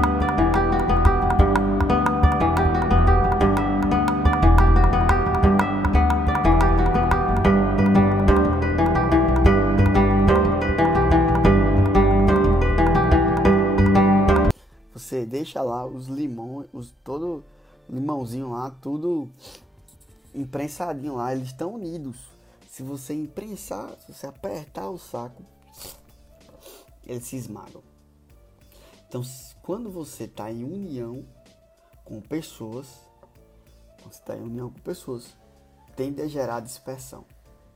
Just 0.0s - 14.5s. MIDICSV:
0, 0, Header, 1, 4, 480
1, 0, Start_track
1, 0, Key_signature, 1, "major"
1, 0, Tempo, 336511
1, 1987, Time_signature, 12, 3, 24, 8
1, 10144, Tempo, 333519
1, 20786, End_track
2, 0, Start_track
2, 0, Title_t, "Kora"
2, 0, Program_c, 0, 46
2, 0, Note_on_c, 0, 43, 87
2, 0, Note_on_c, 0, 59, 76
2, 0, Note_on_c, 0, 67, 60
2, 0, Note_on_c, 0, 76, 67
2, 307, Note_on_c, 0, 74, 66
2, 544, Note_on_c, 0, 52, 69
2, 616, Note_off_c, 0, 43, 0
2, 633, Note_off_c, 0, 67, 0
2, 789, Note_on_c, 0, 67, 65
2, 819, Note_off_c, 0, 76, 0
2, 1030, Note_on_c, 0, 66, 60
2, 1269, Note_off_c, 0, 59, 0
2, 1274, Note_on_c, 0, 59, 71
2, 1508, Note_off_c, 0, 67, 0
2, 1514, Note_on_c, 0, 67, 67
2, 1888, Note_off_c, 0, 74, 0
2, 1988, Note_on_c, 0, 43, 80
2, 2059, Note_off_c, 0, 52, 0
2, 2073, Note_off_c, 0, 66, 0
2, 2698, Note_off_c, 0, 59, 0
2, 2704, Note_on_c, 0, 59, 85
2, 3185, Note_on_c, 0, 74, 62
2, 3433, Note_on_c, 0, 52, 69
2, 3501, Note_off_c, 0, 43, 0
2, 3528, Note_off_c, 0, 67, 0
2, 3679, Note_on_c, 0, 67, 62
2, 3916, Note_on_c, 0, 66, 61
2, 4139, Note_off_c, 0, 59, 0
2, 4144, Note_on_c, 0, 59, 66
2, 4377, Note_off_c, 0, 67, 0
2, 4382, Note_on_c, 0, 67, 61
2, 4766, Note_off_c, 0, 74, 0
2, 4861, Note_on_c, 0, 43, 86
2, 4943, Note_off_c, 0, 52, 0
2, 4946, Note_off_c, 0, 66, 0
2, 5106, Note_on_c, 0, 76, 59
2, 5577, Note_off_c, 0, 59, 0
2, 5583, Note_on_c, 0, 59, 76
2, 6066, Note_on_c, 0, 74, 70
2, 6315, Note_on_c, 0, 52, 68
2, 6383, Note_off_c, 0, 43, 0
2, 6397, Note_off_c, 0, 67, 0
2, 6556, Note_on_c, 0, 67, 59
2, 6581, Note_off_c, 0, 76, 0
2, 6790, Note_on_c, 0, 66, 63
2, 7025, Note_off_c, 0, 59, 0
2, 7031, Note_on_c, 0, 59, 70
2, 7274, Note_off_c, 0, 67, 0
2, 7279, Note_on_c, 0, 67, 64
2, 7647, Note_off_c, 0, 74, 0
2, 7754, Note_on_c, 0, 43, 75
2, 7823, Note_off_c, 0, 52, 0
2, 7839, Note_off_c, 0, 66, 0
2, 8003, Note_on_c, 0, 76, 67
2, 8478, Note_off_c, 0, 59, 0
2, 8484, Note_on_c, 0, 59, 78
2, 8959, Note_on_c, 0, 74, 64
2, 9198, Note_on_c, 0, 52, 78
2, 9259, Note_off_c, 0, 43, 0
2, 9294, Note_off_c, 0, 67, 0
2, 9438, Note_on_c, 0, 67, 60
2, 9477, Note_off_c, 0, 76, 0
2, 9678, Note_on_c, 0, 66, 54
2, 9908, Note_off_c, 0, 59, 0
2, 9914, Note_on_c, 0, 59, 68
2, 10145, Note_off_c, 0, 67, 0
2, 10151, Note_on_c, 0, 67, 55
2, 10543, Note_off_c, 0, 74, 0
2, 10625, Note_on_c, 0, 43, 85
2, 10627, Note_on_c, 0, 71, 71
2, 10698, Note_off_c, 0, 52, 0
2, 10711, Note_off_c, 0, 66, 0
2, 11108, Note_off_c, 0, 71, 0
2, 11114, Note_on_c, 0, 71, 58
2, 11354, Note_on_c, 0, 55, 74
2, 11811, Note_off_c, 0, 43, 0
2, 11827, Note_on_c, 0, 43, 85
2, 11827, Note_on_c, 0, 72, 72
2, 11914, Note_off_c, 0, 59, 0
2, 11914, Note_off_c, 0, 71, 0
2, 12141, Note_off_c, 0, 43, 0
2, 12141, Note_off_c, 0, 55, 0
2, 12183, Note_off_c, 0, 67, 0
2, 12315, Note_on_c, 0, 71, 67
2, 12402, Note_off_c, 0, 72, 0
2, 12550, Note_on_c, 0, 52, 72
2, 12794, Note_on_c, 0, 67, 60
2, 13011, Note_off_c, 0, 52, 0
2, 13029, Note_on_c, 0, 52, 77
2, 13515, Note_off_c, 0, 71, 0
2, 13520, Note_on_c, 0, 43, 91
2, 13521, Note_on_c, 0, 71, 83
2, 13581, Note_off_c, 0, 52, 0
2, 13989, Note_off_c, 0, 71, 0
2, 13994, Note_on_c, 0, 71, 66
2, 14233, Note_on_c, 0, 55, 81
2, 14693, Note_off_c, 0, 43, 0
2, 14709, Note_on_c, 0, 43, 86
2, 14711, Note_on_c, 0, 72, 69
2, 14798, Note_off_c, 0, 71, 0
2, 14826, Note_off_c, 0, 67, 0
2, 15020, Note_off_c, 0, 43, 0
2, 15020, Note_off_c, 0, 55, 0
2, 15185, Note_on_c, 0, 71, 72
2, 15272, Note_off_c, 0, 72, 0
2, 15429, Note_on_c, 0, 52, 74
2, 15671, Note_on_c, 0, 67, 60
2, 15888, Note_off_c, 0, 52, 0
2, 15905, Note_on_c, 0, 52, 81
2, 16382, Note_off_c, 0, 71, 0
2, 16383, Note_on_c, 0, 43, 89
2, 16388, Note_on_c, 0, 71, 73
2, 16458, Note_off_c, 0, 52, 0
2, 17104, Note_on_c, 0, 55, 86
2, 17569, Note_off_c, 0, 43, 0
2, 17585, Note_on_c, 0, 43, 74
2, 17592, Note_on_c, 0, 72, 76
2, 17678, Note_off_c, 0, 71, 0
2, 17703, Note_off_c, 0, 67, 0
2, 17895, Note_off_c, 0, 43, 0
2, 17895, Note_off_c, 0, 55, 0
2, 18063, Note_on_c, 0, 71, 69
2, 18150, Note_off_c, 0, 72, 0
2, 18302, Note_on_c, 0, 52, 76
2, 18549, Note_on_c, 0, 67, 61
2, 18766, Note_off_c, 0, 52, 0
2, 18783, Note_on_c, 0, 52, 78
2, 19259, Note_off_c, 0, 71, 0
2, 19265, Note_on_c, 0, 71, 72
2, 19266, Note_on_c, 0, 43, 87
2, 19334, Note_off_c, 0, 52, 0
2, 19735, Note_off_c, 0, 71, 0
2, 19741, Note_on_c, 0, 71, 69
2, 19989, Note_on_c, 0, 55, 93
2, 20453, Note_off_c, 0, 43, 0
2, 20469, Note_on_c, 0, 43, 90
2, 20472, Note_on_c, 0, 72, 66
2, 20558, Note_off_c, 0, 71, 0
2, 20581, Note_off_c, 0, 67, 0
2, 20774, Note_off_c, 0, 43, 0
2, 20774, Note_off_c, 0, 55, 0
2, 20786, Note_off_c, 0, 72, 0
2, 20786, End_track
3, 0, Start_track
3, 0, Title_t, "Upright bass"
3, 0, Program_c, 1, 32
3, 0, Note_on_c, 1, 38, 92
3, 492, Note_off_c, 1, 38, 0
3, 533, Note_on_c, 1, 28, 84
3, 1211, Note_off_c, 1, 28, 0
3, 1258, Note_on_c, 1, 28, 79
3, 1710, Note_off_c, 1, 28, 0
3, 1744, Note_on_c, 1, 28, 76
3, 1969, Note_off_c, 1, 28, 0
3, 1982, Note_on_c, 1, 31, 75
3, 2657, Note_off_c, 1, 31, 0
3, 2701, Note_on_c, 1, 38, 86
3, 3377, Note_off_c, 1, 38, 0
3, 3424, Note_on_c, 1, 28, 94
3, 4099, Note_off_c, 1, 28, 0
3, 4147, Note_on_c, 1, 28, 89
3, 4597, Note_off_c, 1, 28, 0
3, 4629, Note_on_c, 1, 28, 80
3, 4854, Note_off_c, 1, 28, 0
3, 4865, Note_on_c, 1, 31, 75
3, 5540, Note_off_c, 1, 31, 0
3, 5582, Note_on_c, 1, 38, 86
3, 6258, Note_off_c, 1, 38, 0
3, 6310, Note_on_c, 1, 28, 108
3, 6982, Note_off_c, 1, 28, 0
3, 7027, Note_on_c, 1, 28, 83
3, 7476, Note_off_c, 1, 28, 0
3, 7507, Note_on_c, 1, 28, 80
3, 7729, Note_off_c, 1, 28, 0
3, 7738, Note_on_c, 1, 31, 79
3, 8414, Note_off_c, 1, 31, 0
3, 8463, Note_on_c, 1, 38, 92
3, 9135, Note_off_c, 1, 38, 0
3, 9188, Note_on_c, 1, 28, 91
3, 9857, Note_off_c, 1, 28, 0
3, 9905, Note_on_c, 1, 28, 82
3, 10352, Note_off_c, 1, 28, 0
3, 10391, Note_on_c, 1, 30, 71
3, 10613, Note_off_c, 1, 30, 0
3, 10623, Note_on_c, 1, 31, 89
3, 11073, Note_off_c, 1, 31, 0
3, 11106, Note_on_c, 1, 43, 83
3, 11331, Note_off_c, 1, 43, 0
3, 11344, Note_on_c, 1, 31, 98
3, 11794, Note_off_c, 1, 31, 0
3, 11823, Note_on_c, 1, 38, 98
3, 12066, Note_on_c, 1, 28, 94
3, 12088, Note_off_c, 1, 38, 0
3, 12739, Note_off_c, 1, 28, 0
3, 12787, Note_on_c, 1, 35, 87
3, 13235, Note_off_c, 1, 35, 0
3, 13268, Note_on_c, 1, 35, 86
3, 13492, Note_off_c, 1, 35, 0
3, 13510, Note_on_c, 1, 31, 86
3, 13957, Note_off_c, 1, 31, 0
3, 13986, Note_on_c, 1, 43, 90
3, 14211, Note_off_c, 1, 43, 0
3, 14222, Note_on_c, 1, 31, 94
3, 14672, Note_off_c, 1, 31, 0
3, 14698, Note_on_c, 1, 38, 92
3, 14945, Note_on_c, 1, 28, 94
3, 14966, Note_off_c, 1, 38, 0
3, 15617, Note_off_c, 1, 28, 0
3, 15662, Note_on_c, 1, 35, 91
3, 16111, Note_off_c, 1, 35, 0
3, 16147, Note_on_c, 1, 35, 83
3, 16370, Note_off_c, 1, 35, 0
3, 16380, Note_on_c, 1, 31, 98
3, 16830, Note_off_c, 1, 31, 0
3, 16861, Note_on_c, 1, 43, 79
3, 17086, Note_off_c, 1, 43, 0
3, 17101, Note_on_c, 1, 31, 91
3, 17549, Note_off_c, 1, 31, 0
3, 17579, Note_on_c, 1, 38, 93
3, 17816, Note_on_c, 1, 28, 99
3, 17838, Note_off_c, 1, 38, 0
3, 18490, Note_off_c, 1, 28, 0
3, 18541, Note_on_c, 1, 35, 104
3, 18989, Note_off_c, 1, 35, 0
3, 19020, Note_on_c, 1, 35, 79
3, 19244, Note_off_c, 1, 35, 0
3, 19262, Note_on_c, 1, 31, 80
3, 19709, Note_off_c, 1, 31, 0
3, 19748, Note_on_c, 1, 43, 96
3, 19969, Note_off_c, 1, 43, 0
3, 19982, Note_on_c, 1, 31, 84
3, 20429, Note_off_c, 1, 31, 0
3, 20462, Note_on_c, 1, 38, 86
3, 20700, Note_on_c, 1, 28, 90
3, 20721, Note_off_c, 1, 38, 0
3, 20786, Note_off_c, 1, 28, 0
3, 20786, End_track
4, 0, Start_track
4, 0, Title_t, "Calabash"
4, 51, Note_on_c, 9, 38, 63
4, 193, Note_off_c, 9, 38, 0
4, 291, Note_on_c, 9, 36, 56
4, 291, Note_on_c, 9, 38, 19
4, 410, Note_off_c, 9, 38, 0
4, 410, Note_on_c, 9, 38, 45
4, 434, Note_off_c, 9, 36, 0
4, 553, Note_off_c, 9, 38, 0
4, 769, Note_on_c, 9, 38, 60
4, 911, Note_off_c, 9, 38, 0
4, 1135, Note_on_c, 9, 38, 46
4, 1278, Note_off_c, 9, 38, 0
4, 1380, Note_on_c, 9, 38, 20
4, 1499, Note_off_c, 9, 38, 0
4, 1499, Note_on_c, 9, 36, 65
4, 1499, Note_on_c, 9, 38, 58
4, 1642, Note_off_c, 9, 36, 0
4, 1642, Note_off_c, 9, 38, 0
4, 1738, Note_on_c, 9, 38, 20
4, 1861, Note_off_c, 9, 38, 0
4, 1861, Note_on_c, 9, 38, 53
4, 1980, Note_on_c, 9, 36, 69
4, 2003, Note_off_c, 9, 38, 0
4, 2122, Note_off_c, 9, 36, 0
4, 2219, Note_on_c, 9, 38, 65
4, 2362, Note_off_c, 9, 38, 0
4, 2575, Note_on_c, 9, 36, 52
4, 2575, Note_on_c, 9, 38, 50
4, 2718, Note_off_c, 9, 36, 0
4, 2718, Note_off_c, 9, 38, 0
4, 2944, Note_on_c, 9, 38, 63
4, 3086, Note_off_c, 9, 38, 0
4, 3184, Note_on_c, 9, 36, 70
4, 3184, Note_on_c, 9, 38, 18
4, 3308, Note_off_c, 9, 38, 0
4, 3308, Note_on_c, 9, 38, 52
4, 3326, Note_off_c, 9, 36, 0
4, 3450, Note_off_c, 9, 38, 0
4, 3664, Note_on_c, 9, 38, 64
4, 3780, Note_on_c, 9, 36, 44
4, 3807, Note_off_c, 9, 38, 0
4, 3923, Note_off_c, 9, 36, 0
4, 4022, Note_on_c, 9, 38, 41
4, 4165, Note_off_c, 9, 38, 0
4, 4262, Note_on_c, 9, 38, 18
4, 4378, Note_on_c, 9, 36, 60
4, 4404, Note_off_c, 9, 38, 0
4, 4521, Note_off_c, 9, 36, 0
4, 4623, Note_on_c, 9, 38, 21
4, 4736, Note_off_c, 9, 38, 0
4, 4736, Note_on_c, 9, 38, 45
4, 4853, Note_on_c, 9, 36, 65
4, 4879, Note_off_c, 9, 38, 0
4, 4996, Note_off_c, 9, 36, 0
4, 5091, Note_on_c, 9, 38, 63
4, 5233, Note_off_c, 9, 38, 0
4, 5457, Note_on_c, 9, 36, 51
4, 5457, Note_on_c, 9, 38, 49
4, 5600, Note_off_c, 9, 36, 0
4, 5600, Note_off_c, 9, 38, 0
4, 5819, Note_on_c, 9, 38, 68
4, 5962, Note_off_c, 9, 38, 0
4, 6065, Note_on_c, 9, 36, 62
4, 6065, Note_on_c, 9, 38, 18
4, 6180, Note_off_c, 9, 38, 0
4, 6180, Note_on_c, 9, 38, 52
4, 6208, Note_off_c, 9, 36, 0
4, 6323, Note_off_c, 9, 38, 0
4, 6538, Note_on_c, 9, 38, 62
4, 6663, Note_on_c, 9, 36, 51
4, 6681, Note_off_c, 9, 38, 0
4, 6806, Note_off_c, 9, 36, 0
4, 6901, Note_on_c, 9, 38, 43
4, 7044, Note_off_c, 9, 38, 0
4, 7148, Note_on_c, 9, 38, 21
4, 7265, Note_off_c, 9, 38, 0
4, 7265, Note_on_c, 9, 36, 65
4, 7265, Note_on_c, 9, 38, 64
4, 7407, Note_off_c, 9, 36, 0
4, 7407, Note_off_c, 9, 38, 0
4, 7502, Note_on_c, 9, 38, 19
4, 7626, Note_off_c, 9, 38, 0
4, 7626, Note_on_c, 9, 38, 51
4, 7744, Note_off_c, 9, 38, 0
4, 7744, Note_on_c, 9, 36, 64
4, 7744, Note_on_c, 9, 38, 22
4, 7886, Note_off_c, 9, 36, 0
4, 7886, Note_off_c, 9, 38, 0
4, 7980, Note_on_c, 9, 38, 67
4, 8123, Note_off_c, 9, 38, 0
4, 8340, Note_on_c, 9, 36, 47
4, 8340, Note_on_c, 9, 38, 57
4, 8483, Note_off_c, 9, 36, 0
4, 8483, Note_off_c, 9, 38, 0
4, 8705, Note_on_c, 9, 38, 65
4, 8848, Note_off_c, 9, 38, 0
4, 8940, Note_on_c, 9, 36, 68
4, 9061, Note_on_c, 9, 38, 53
4, 9082, Note_off_c, 9, 36, 0
4, 9181, Note_off_c, 9, 38, 0
4, 9181, Note_on_c, 9, 38, 19
4, 9302, Note_off_c, 9, 38, 0
4, 9302, Note_on_c, 9, 38, 19
4, 9424, Note_off_c, 9, 38, 0
4, 9424, Note_on_c, 9, 38, 65
4, 9540, Note_on_c, 9, 36, 48
4, 9567, Note_off_c, 9, 38, 0
4, 9667, Note_on_c, 9, 38, 20
4, 9683, Note_off_c, 9, 36, 0
4, 9786, Note_off_c, 9, 38, 0
4, 9786, Note_on_c, 9, 38, 46
4, 9905, Note_off_c, 9, 38, 0
4, 9905, Note_on_c, 9, 38, 22
4, 10034, Note_off_c, 9, 38, 0
4, 10034, Note_on_c, 9, 38, 20
4, 10147, Note_off_c, 9, 38, 0
4, 10147, Note_on_c, 9, 36, 63
4, 10147, Note_on_c, 9, 38, 63
4, 10291, Note_off_c, 9, 36, 0
4, 10291, Note_off_c, 9, 38, 0
4, 10510, Note_on_c, 9, 38, 47
4, 10629, Note_off_c, 9, 38, 0
4, 10629, Note_on_c, 9, 36, 61
4, 10629, Note_on_c, 9, 38, 19
4, 10773, Note_off_c, 9, 36, 0
4, 10773, Note_off_c, 9, 38, 0
4, 11106, Note_on_c, 9, 38, 20
4, 11223, Note_off_c, 9, 38, 0
4, 11223, Note_on_c, 9, 38, 44
4, 11350, Note_off_c, 9, 38, 0
4, 11350, Note_on_c, 9, 38, 20
4, 11470, Note_off_c, 9, 38, 0
4, 11470, Note_on_c, 9, 38, 18
4, 11591, Note_off_c, 9, 38, 0
4, 11591, Note_on_c, 9, 38, 20
4, 11705, Note_off_c, 9, 38, 0
4, 11705, Note_on_c, 9, 38, 20
4, 11824, Note_on_c, 9, 36, 61
4, 11849, Note_off_c, 9, 38, 0
4, 11948, Note_on_c, 9, 38, 48
4, 11967, Note_off_c, 9, 36, 0
4, 12092, Note_off_c, 9, 38, 0
4, 12189, Note_on_c, 9, 38, 20
4, 12312, Note_off_c, 9, 38, 0
4, 12312, Note_on_c, 9, 38, 18
4, 12428, Note_on_c, 9, 36, 42
4, 12456, Note_off_c, 9, 38, 0
4, 12572, Note_off_c, 9, 36, 0
4, 12664, Note_on_c, 9, 38, 41
4, 12792, Note_off_c, 9, 38, 0
4, 12792, Note_on_c, 9, 38, 19
4, 12912, Note_off_c, 9, 38, 0
4, 12912, Note_on_c, 9, 38, 20
4, 13028, Note_on_c, 9, 36, 62
4, 13056, Note_off_c, 9, 38, 0
4, 13172, Note_off_c, 9, 36, 0
4, 13383, Note_on_c, 9, 38, 51
4, 13503, Note_off_c, 9, 38, 0
4, 13503, Note_on_c, 9, 36, 67
4, 13503, Note_on_c, 9, 38, 22
4, 13647, Note_off_c, 9, 36, 0
4, 13647, Note_off_c, 9, 38, 0
4, 13982, Note_on_c, 9, 38, 20
4, 14097, Note_off_c, 9, 38, 0
4, 14097, Note_on_c, 9, 36, 50
4, 14097, Note_on_c, 9, 38, 52
4, 14219, Note_off_c, 9, 38, 0
4, 14219, Note_on_c, 9, 38, 20
4, 14241, Note_off_c, 9, 36, 0
4, 14338, Note_off_c, 9, 38, 0
4, 14338, Note_on_c, 9, 38, 18
4, 14460, Note_off_c, 9, 38, 0
4, 14460, Note_on_c, 9, 38, 19
4, 14581, Note_off_c, 9, 38, 0
4, 14581, Note_on_c, 9, 38, 19
4, 14694, Note_on_c, 9, 36, 55
4, 14725, Note_off_c, 9, 38, 0
4, 14813, Note_on_c, 9, 38, 50
4, 14838, Note_off_c, 9, 36, 0
4, 14957, Note_off_c, 9, 38, 0
4, 15054, Note_on_c, 9, 38, 17
4, 15178, Note_off_c, 9, 38, 0
4, 15178, Note_on_c, 9, 38, 18
4, 15290, Note_on_c, 9, 36, 38
4, 15322, Note_off_c, 9, 38, 0
4, 15433, Note_off_c, 9, 36, 0
4, 15527, Note_on_c, 9, 38, 36
4, 15644, Note_off_c, 9, 38, 0
4, 15644, Note_on_c, 9, 38, 17
4, 15768, Note_off_c, 9, 38, 0
4, 15768, Note_on_c, 9, 38, 16
4, 15888, Note_on_c, 9, 36, 52
4, 15911, Note_off_c, 9, 38, 0
4, 16032, Note_off_c, 9, 36, 0
4, 16248, Note_on_c, 9, 38, 45
4, 16370, Note_off_c, 9, 38, 0
4, 16370, Note_on_c, 9, 36, 51
4, 16370, Note_on_c, 9, 38, 18
4, 16514, Note_off_c, 9, 36, 0
4, 16514, Note_off_c, 9, 38, 0
4, 16848, Note_on_c, 9, 38, 17
4, 16974, Note_off_c, 9, 38, 0
4, 16974, Note_on_c, 9, 36, 45
4, 16974, Note_on_c, 9, 38, 42
4, 17098, Note_off_c, 9, 38, 0
4, 17098, Note_on_c, 9, 38, 16
4, 17117, Note_off_c, 9, 36, 0
4, 17215, Note_off_c, 9, 38, 0
4, 17215, Note_on_c, 9, 38, 17
4, 17339, Note_off_c, 9, 38, 0
4, 17339, Note_on_c, 9, 38, 18
4, 17463, Note_off_c, 9, 38, 0
4, 17463, Note_on_c, 9, 38, 17
4, 17573, Note_on_c, 9, 36, 60
4, 17607, Note_off_c, 9, 38, 0
4, 17697, Note_on_c, 9, 38, 42
4, 17717, Note_off_c, 9, 36, 0
4, 17841, Note_off_c, 9, 38, 0
4, 17945, Note_on_c, 9, 38, 18
4, 18061, Note_off_c, 9, 38, 0
4, 18061, Note_on_c, 9, 38, 17
4, 18183, Note_on_c, 9, 36, 46
4, 18205, Note_off_c, 9, 38, 0
4, 18327, Note_off_c, 9, 36, 0
4, 18426, Note_on_c, 9, 38, 42
4, 18546, Note_off_c, 9, 38, 0
4, 18546, Note_on_c, 9, 38, 17
4, 18673, Note_off_c, 9, 38, 0
4, 18673, Note_on_c, 9, 38, 16
4, 18785, Note_on_c, 9, 36, 56
4, 18817, Note_off_c, 9, 38, 0
4, 18929, Note_off_c, 9, 36, 0
4, 19151, Note_on_c, 9, 38, 49
4, 19267, Note_on_c, 9, 36, 62
4, 19295, Note_off_c, 9, 38, 0
4, 19388, Note_on_c, 9, 38, 18
4, 19411, Note_off_c, 9, 36, 0
4, 19532, Note_off_c, 9, 38, 0
4, 19741, Note_on_c, 9, 38, 21
4, 19860, Note_off_c, 9, 38, 0
4, 19860, Note_on_c, 9, 36, 53
4, 19860, Note_on_c, 9, 38, 47
4, 19980, Note_off_c, 9, 38, 0
4, 19980, Note_on_c, 9, 38, 21
4, 20004, Note_off_c, 9, 36, 0
4, 20124, Note_off_c, 9, 38, 0
4, 20458, Note_on_c, 9, 36, 60
4, 20579, Note_on_c, 9, 38, 54
4, 20602, Note_off_c, 9, 36, 0
4, 20698, Note_off_c, 9, 38, 0
4, 20698, Note_on_c, 9, 38, 22
4, 20786, Note_off_c, 9, 38, 0
4, 20786, End_track
0, 0, End_of_file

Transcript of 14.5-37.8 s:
Você deixa lá os limões, os, todo limãozinho lá, tudo imprensadinho lá, eles estão unidos. Se você imprensar, se você apertar o saco, eles se esmagam. Então, quando você está em união com pessoas, você está em união com pessoas, tende a gerar dispersão.